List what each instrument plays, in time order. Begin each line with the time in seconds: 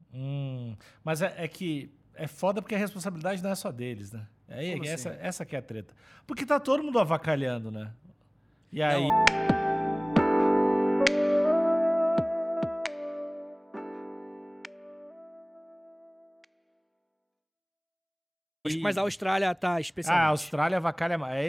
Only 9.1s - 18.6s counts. Already playing: 808-style bass A1, grand piano G3 B3 D4 E4 A4, ambient pad A3 D4 A4, soft synth lead A5
9.27 soft synth lead G5, finger snap
9.49 808-style bass A1, kick
10.16 grand piano G3 B3 D4 E4 A4, kick
11.00 soft synth lead C#5
11.07 soft synth lead D5, finger snap
11.45 soft synth lead D#5
11.52 soft synth lead E5
12.18 kick
12.56 soft synth lead E5
12.63 kick
12.86 soft synth lead D5, finger snap
13.74 grand piano G3 B3 D4 E4 A4
14.65 soft synth lead D5, finger snap
15.10 soft synth lead E5
15.54 soft synth lead E5
16.44 finger snap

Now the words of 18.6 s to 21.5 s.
Não, mas a Austrália tá Ah, especialmente. a Austrália avacalha mais.